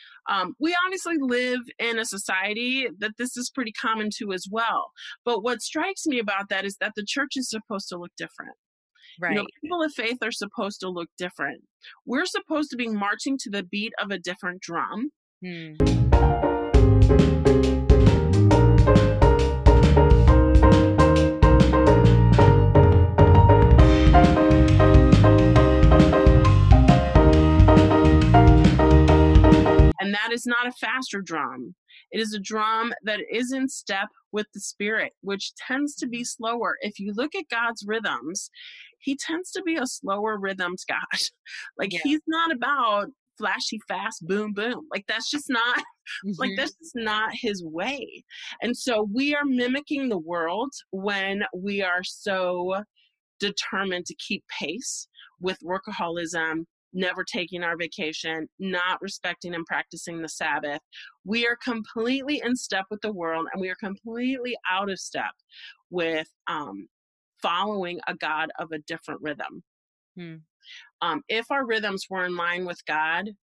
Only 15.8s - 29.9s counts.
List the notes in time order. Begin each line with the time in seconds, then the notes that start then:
15.85 A#1, closed hi-hat
16.00 C2
16.12 D4 F4 A#4 G#5, kick, closed hi-hat
16.22 D2 G5
16.30 F5
16.42 D4 F4 A#4
16.73 G#1 C4 G4 G#4, kick, closed hi-hat
17.02 kick, closed hi-hat
17.09 D#2 C4 G4 G#4
17.19 snare, closed hi-hat
17.45 C2 C4 G4 G#4, snare, closed hi-hat
17.63 closed hi-hat
17.90 C2 C4 G4 G#4, kick, closed hi-hat
17.98 G#1, snare
18.06 D#2 G4 A#4, snare, closed hi-hat
18.33 G#2 D#4 G4, closed hi-hat
18.50 A#1 D4 G#4 A#4, closed hi-hat
18.78 kick, closed hi-hat
18.86 G#1 D4 G#4 C5
18.95 snare, closed hi-hat
19.21 C2 D4 G#4 A#4, kick, closed hi-hat
19.39 closed hi-hat
19.66 A#1 D4 G#4 A#4, kick, closed hi-hat
19.75 C2, snare
19.83 D2, snare, closed hi-hat
19.96 D4 G#4 A#4
20.10 A#1, kick, open hi-hat
20.27 C2 D#4 A#4 C5, kick, closed hi-hat
20.55 kick, closed hi-hat
20.62 G2 D#4 A#4 C5
20.72 snare, closed hi-hat
20.98 D#2 D#4 A#4 C5, snare, closed hi-hat
21.16 closed hi-hat
21.42 D#2 D#4 A#4 C5, kick, closed hi-hat
21.52 C2
21.60 snare, closed hi-hat
21.72 D#4 A#4 C5
21.87 A#1 D4 G#4 A#4, closed hi-hat
22.04 A#1, snare
22.32 snare
22.38 G1 D4 G#4 A#4, snare
22.48 high tom
22.75 F1 D4 G#4 A#4, high tom
22.83 mid tom
22.92 mid tom
23.18 G#1 D4 G#4 A#4, mid tom
23.27 G1, mid tom
23.34 G#1 A#5, mid tom
23.49 D4 G#4 A#4
23.62 A#1, floor tom
23.71 floor tom
23.78 C2 D#4 G4 C5 D#5, kick, crash
24.07 D#2, kick, ride
24.13 D#4 G4 C5 F5
24.24 snare, ride
24.36 D#4 G4 C5 D#5
24.50 C2, ride
24.59 C2
24.67 G1, ride
24.79 D#4 G4 C5 D#5
24.94 C3, kick, ride
25.11 G#1, snare, ride
25.23 D#4 G4 C5 D#5
25.38 A#1, ride
25.55 C2 D#4 G4 C5 D#5, ride
25.83 D#2, kick, ride
25.91 D#4 G4 C5 D#5
26.00 snare, ride
26.12 D#4 G4 C5 D#5
26.27 A#1, kick, snare, ride
26.35 C2
26.44 G1 C6, ride
26.71 C3 D#5 G5, kick, ride
26.88 C2 C5 D#5 F5, snare, ride
27.15 D#2 D#4 G4 A#4 D#5, kick, ride
27.24 D2
27.32 D#2, ride
27.60 G2, kick, ride
27.68 D#4 G4 A#4 D#5
27.77 snare, ride
27.90 D#4 G4 A#4 D#5
28.04 D#2, snare, ride
28.12 D#2
28.21 A#1, ride
28.34 D#4 G4 A#4 F5
28.47 D#3, kick, ride
28.56 snare
28.64 C2, snare, ride
28.79 D#4 G4 A#4 D#5
28.91 D2, ride
29.08 D#2 D#4 G4 A#4 D#5, ride
29.35 G2, kick, ride
29.44 D#4 G4 A#4 D#5
29.52 snare, ride
29.65 D#4 G4 A#4 D#5
29.79 D2, kick, ride
29.88 D#2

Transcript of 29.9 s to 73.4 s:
And that is not a faster drum. It is a drum that is in step with the spirit, which tends to be slower. If you look at God's rhythms, he tends to be a slower rhythmed God. like Yeah. he's not about flashy fast boom boom. Like that's just not like Mhm. that's just not his way. And so we are mimicking the world when we are so determined to keep pace with workaholism, never taking our vacation, not respecting and practicing the Sabbath. We are completely in step with the world and we are completely out of step with um, following a God of a different rhythm. Hmm. Um, if our rhythms were in line with God,